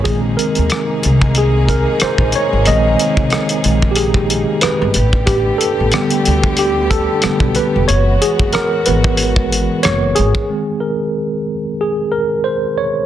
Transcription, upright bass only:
0.07 A#1
0.58 D#2
1.05 C2
2.02 muted upright bass stroke
2.19 A#1
2.53 G#1
2.68 A#1
3.18 C2
3.65 A#1
4.63 muted upright bass stroke
4.82 G1
4.96 A1
5.80 A1
6.27 D2
7.25 muted upright bass stroke
7.41 B1
7.76 E1
7.90 F#1
8.40 F#1
8.88 G#1
9.86 F#1
10.19 G#1

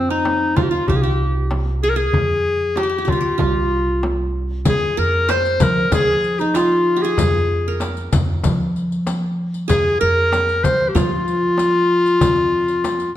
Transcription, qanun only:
Already playing: C4 D4 F4
0.10 D#4
0.56 F4
0.71 F4
0.89 G4
1.03 G4
1.83 G#4
1.96 G#4
2.77 G4
2.83 G4
2.89 G4
2.98 G4
3.05 G4
3.12 G4
3.21 G4
3.38 F4
4.65 G#4
4.97 A#4
5.28 C5
5.92 G#4
6.41 D#4
6.55 F4
6.96 G4
7.05 G#4
7.68 A#4
9.68 G#4
10.01 A#4
10.95 F4

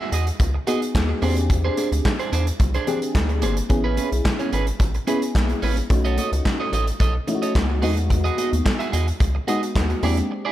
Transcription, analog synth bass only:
0.12 E2
0.40 C#2
0.95 D#2
1.22 E2
1.92 D2
2.32 E2
2.60 C2
3.15 D2
3.42 G1
3.70 A1
4.12 B1
4.53 G#1
4.80 A1
5.35 B1
5.62 A1
5.90 B1
6.32 C#2
6.72 A1
7.00 B1
7.55 C#2
7.83 E2
8.53 D#2
8.93 E2
9.20 C#2
9.75 D#2
10.03 E2

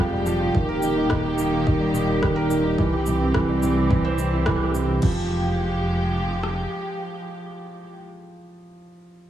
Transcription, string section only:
Already playing: F3 G4
0.52 D#3 A#3
2.78 E3 C4
5.02 F3 G#3 G4

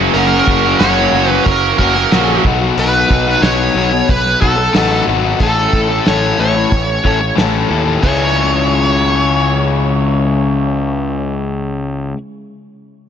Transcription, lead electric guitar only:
0.14 A#4
0.79 C#5
1.31 B4
1.44 A#4
1.78 A#4
2.79 B4
3.42 C#5
4.10 B4
4.41 A4
5.41 A4
6.08 C#5
6.40 C#5
8.03 C#5

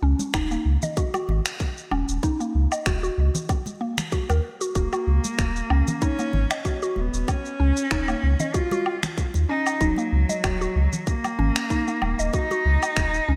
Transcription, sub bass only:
0.02 C#2
0.34 D#1
0.65 C#2
1.29 G#1
1.92 D#1
2.09 D#1
2.55 C#2
2.86 D#1
3.18 C#2
4.30 D#2
4.75 D#1
5.07 C#2
5.39 D#1
5.70 C#2
6.33 G#1
6.97 D#1
7.14 D#1
7.60 C#2
7.91 D#1
8.23 C#2
9.35 D#2
9.81 D#1
10.12 C#2
10.44 D#1
10.76 C#2
11.39 G#1
12.02 D#1
12.19 D#1
12.65 C#2
12.97 D#1
13.28 C#2

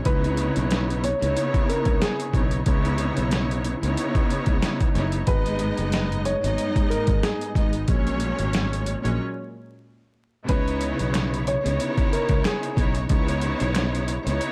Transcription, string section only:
0.04 C#3 B3 D#4 E4 C#5
1.20 C#3 B3 D#4 E4 C#5
2.32 C#3 B3 D#4 E4 C#5
2.65 C#3 B3 D#4 E4 C#5
3.82 C#3 B3 D#4 E4 C#5
4.95 C#3 B3 D#4 E4 C#5
5.27 G#2 G#3 B3 D#4 D#5
6.43 G#2 G#3 B3 D#4 D#5
7.55 G#2 G#3 B3 D#4 D#5
7.87 A#2 F#3 G#3 C#4 C#5
9.02 A#2 F#3 G#3 C#4 C#5
10.47 C#3 B3 D#4 E4 C#5
11.64 C#3 B3 D#4 E4 C#5
12.75 C#3 B3 D#4 E4 C#5
13.08 C#3 B3 D#4 E4 C#5
14.26 C#3 B3 D#4 E4 C#5

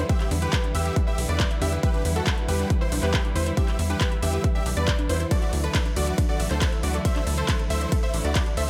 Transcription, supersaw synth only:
0.10 G4 E5
0.42 G4 B4
0.75 G4 E5
1.07 G4 E5
1.29 B4 D5
1.62 G4 E5
1.83 G4 B4
2.16 F#4 A4
2.49 G4 B4
2.81 E4 C5
3.03 G4 B4
3.36 E4 C5
3.57 G4 E5
3.90 G4 B4
4.23 G4 E5
4.55 G4 E5
4.77 B4 D5
5.09 E4 C5
5.31 F#4 D5
5.64 D4 B4
5.96 F#4 D5
6.29 F#4 D5
6.51 A4 C5
6.83 F#4 D5
7.05 C5 E5
7.38 A4 C5
7.70 C5 E5
8.03 C5 E5
8.25 F#4 D5
8.57 C5 E5

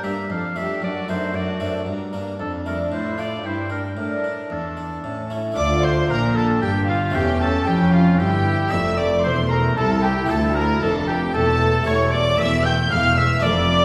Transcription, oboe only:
0.04 E5
0.31 F5
0.57 E5
0.84 D5
1.09 C5
1.35 D5
2.40 A4
2.67 A#4
2.93 C5
3.19 D5
3.46 C5
3.71 A#4
3.99 A#4
4.52 A4
5.58 D5
5.84 C5
6.10 A#4
6.36 A4
6.61 G4
6.89 F4
7.15 G4
7.42 A4
7.67 G4
7.94 F4
8.19 G4
8.71 E5
8.97 D5
9.23 C5
9.51 A#4
9.77 A4
10.03 G4
10.29 A4
10.56 A#4
10.82 A4
11.07 G4
11.34 A4
11.86 C#5
12.11 D5
12.38 E5
12.64 G5
12.91 F5
13.17 E5
13.43 D5

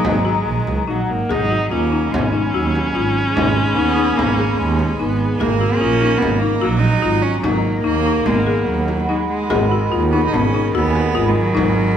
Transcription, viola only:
Already playing: G#3
0.88 F#3
1.10 A#3
1.31 D#4
1.72 C#4
5.01 B3
5.41 A#3
6.63 F#3
7.44 A#3
9.09 G#3
9.50 D#3

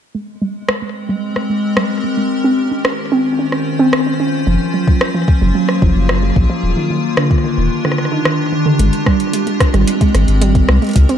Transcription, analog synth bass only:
4.47 F#1
5.42 F#1
5.82 F#1
5.96 F#1
6.36 A#1
6.63 D#1
7.58 D#1
8.79 G#1
9.74 G#1
10.14 G#1
10.28 G#1
10.69 C2
10.96 C#2

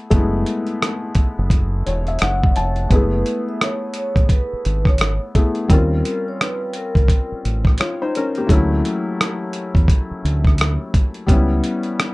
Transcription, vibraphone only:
2.92 B4
3.49 E5
3.63 C#5
3.98 C#5
4.32 B4
4.88 C#5
5.71 A#4
6.28 C#5
6.42 B4
6.77 A#4

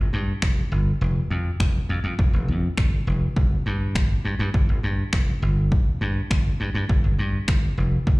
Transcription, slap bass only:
0.13 G2
0.42 F1
0.72 G1
1.01 F1
1.30 F2
1.60 F1
1.89 F2
2.04 F2
2.19 F1
2.33 F1
2.48 F2
2.78 G1
3.07 F1
3.36 G1
3.66 G2
3.95 G1
4.25 G2
4.39 G2
4.54 G1
4.69 G1
4.83 G2
5.13 F1
5.42 G1
6.01 G2
6.31 G1
6.60 G2
6.75 G2
6.90 G1
7.04 G1
7.19 G2
7.48 G1
7.77 F1
8.07 G1

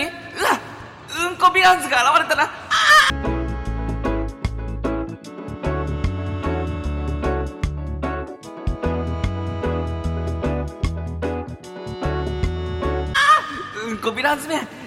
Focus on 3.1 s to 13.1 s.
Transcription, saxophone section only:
Already playing: C#3 A3 C#4
5.24 F#3 A3 D4
8.43 G#3 B3 E4
11.63 F#3 D4 F#4

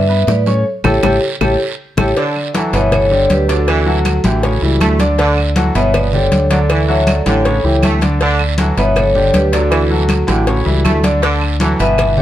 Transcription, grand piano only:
0.09 B3 B4 B5
0.47 C#4 C#5 C#6
0.84 E4 G4 A4
1.03 E4 G4 A4
1.41 E4 G4 A4
1.98 E4 G4 A4
2.17 D3 D4 D5
2.54 F#3 F#4 A4
2.73 B2 B3 B4
3.11 D3 D4 G4
3.49 D3 D4 D5
3.86 F#3 F#4 A4
4.24 E3 E4 G4
4.43 C#3 C#4 C#5
4.62 E3 G3 E4
5.00 D3 D4 D5
5.18 D3 D4 D5
5.56 F#3 F#4 A4
5.75 B2 B3 B4
6.13 D3 D4 G4
6.50 D3 D4 D5
6.88 F#3 F#4 A4
7.26 E3 E4 G4
7.45 C#3 C#4 C#5
7.64 E3 E4 G4
8.02 D3 D4 D5
8.21 D3 D4 D5
8.59 F#3 F#4 A4
8.77 B2 B3 B4
9.15 D3 D4 G4
9.52 D3 D4 D5
9.90 F#3 F#4 A4
10.28 E3 E4 G4
10.47 C#3 C#4 C#5
10.65 E3 G3 E4
11.04 D3 D4 D5
11.22 D3 D4 D5
11.60 F#3 F#4 A4
11.80 B2 B3 B4
12.17 D3 D4 G4

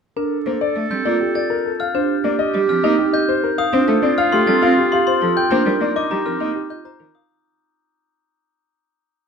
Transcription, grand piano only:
0.16 A#4
0.46 C5
0.61 D5
1.05 D5
1.20 G4
1.35 D5
1.50 A#4
1.65 A4
1.80 F5
1.95 C5
2.24 D5
2.39 D#5
2.84 D#5
2.99 G4
3.13 D#5
3.29 C5
3.44 A#4
3.58 F5
3.73 C5
3.88 A4
4.03 D5
4.18 F5
4.33 G4
4.48 A4
4.63 F5
4.78 G4
4.93 F5
5.07 C5
5.23 A4
5.37 G5
5.52 C5
5.67 A#4
5.81 D5
5.96 D#5
6.11 G4
6.26 A#4
6.41 D#5
6.55 G4
6.70 D#5
6.85 C5
7.00 A#4
7.15 F5

